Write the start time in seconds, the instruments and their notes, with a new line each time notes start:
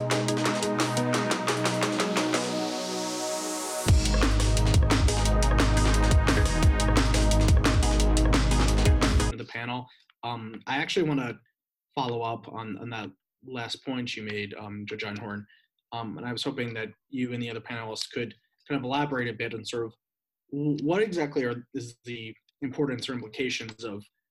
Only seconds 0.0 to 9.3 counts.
Already playing: analog synth pad B2 G#3 D#4, ambient pad G#4, riser
0.11 felt piano G#4, snare, closed hi-hat
0.28 synth stab B3 D#4 G#4, felt piano D#4, closed hi-hat
0.37 snare
0.45 felt piano G#3, snare, closed hi-hat
0.54 snare
0.63 felt piano G#3, closed hi-hat
0.80 felt piano D#4, snare, closed hi-hat, open hi-hat
0.97 felt piano B3, closed hi-hat
1.14 analog synth pad F#3, felt piano G#3, snare, closed hi-hat
1.31 snare, closed hi-hat
1.48 felt piano G#4, snare, closed hi-hat
1.57 closed hi-hat
1.65 felt piano D#4, snare, closed hi-hat, open hi-hat
1.74 closed hi-hat
1.83 felt piano G#3, snare, closed hi-hat
1.91 snare
2.00 felt piano G#3, snare, closed hi-hat
2.17 felt piano D#4, snare, closed hi-hat
2.34 synth stab B3 D#4 G#4, felt piano B3, snare, closed hi-hat, open hi-hat
2.43 snare
3.20 swell
3.88 detuned saw bass G#1, analog synth pad B2 G#3 D#4, kick, closed hi-hat, crash
4.05 closed hi-hat
4.14 cross-stick
4.23 snare, closed hi-hat
4.31 closed hi-hat
4.40 detuned saw bass G#1, cross-stick, snare, closed hi-hat, open hi-hat
4.57 detuned saw bass G#1, closed hi-hat
4.65 snare
4.74 kick, closed hi-hat
4.83 cross-stick
4.91 snare, closed hi-hat
5.00 kick
5.08 synth stab B3 D#4 G#4, closed hi-hat, open hi-hat
5.17 snare
5.25 closed hi-hat
5.43 detuned saw bass G#1, closed hi-hat
5.51 cross-stick
5.60 detuned saw bass G#1, snare, closed hi-hat
5.77 synth stab B3 D#4 G#4, closed hi-hat, open hi-hat
5.85 snare
5.94 closed hi-hat
6.03 snare
6.11 detuned saw bass G#1, kick, closed hi-hat
6.28 snare, closed hi-hat, open hi-hat
6.37 synth stab B3 D#4 G#4, kick
6.45 cross-stick, closed hi-hat, open hi-hat
6.63 detuned saw bass G#1, kick, closed hi-hat
6.80 closed hi-hat
6.88 cross-stick
6.97 snare, closed hi-hat
7.05 closed hi-hat
7.14 detuned saw bass G#1, cross-stick, snare, closed hi-hat, open hi-hat
7.23 closed hi-hat
7.31 detuned saw bass G#1, closed hi-hat
7.40 snare
7.48 kick, closed hi-hat
7.57 cross-stick
7.65 snare, closed hi-hat
7.74 kick
7.83 synth stab B3 D#4 G#4, closed hi-hat, open hi-hat
7.91 snare
8.00 closed hi-hat
8.17 detuned saw bass G#1, closed hi-hat
8.25 cross-stick
8.34 detuned saw bass G#1, snare, closed hi-hat
8.51 synth stab B3 D#4 G#4, closed hi-hat, open hi-hat
8.60 snare
8.68 detuned saw bass G#1, closed hi-hat
8.77 snare
8.85 detuned saw bass G#1, synth stab B3 D#4 G#4, kick, closed hi-hat
9.03 snare, closed hi-hat, open hi-hat
9.11 kick
9.20 detuned saw bass G#1, synth stab B3 D#4 G#4, cross-stick, closed hi-hat, open hi-hat